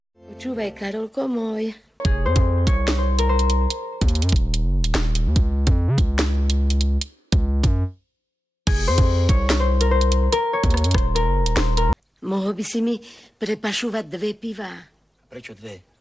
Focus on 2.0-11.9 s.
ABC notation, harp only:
X:1
M:4/4
L:1/16
Q:1/4=145
K:Fphr
V:1 name="Harp"
A2 c2 z2 d3 c2 B c4 | z16 | z16 | z16 |
A2 c2 z2 d3 c2 B c4 | B2 d2 z2 c2 B4 c2 B2 |]